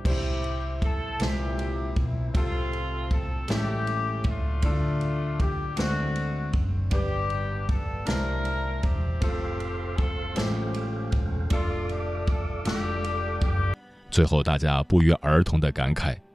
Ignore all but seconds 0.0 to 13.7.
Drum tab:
CC |x-----|------|------|------|
RD |-xxxxx|xxxxxx|xxxxxx|xxxxxx|
SD |---o--|---o--|---o--|---o--|
BD |o-o--o|o-o--o|o-o--o|o-o--o|

CC |------|------|
RD |xxxxxx|xxxxxx|
SD |---o--|---o--|
BD |o-o--o|o-o--o|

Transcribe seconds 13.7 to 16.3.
最后，大家不约而同的感慨：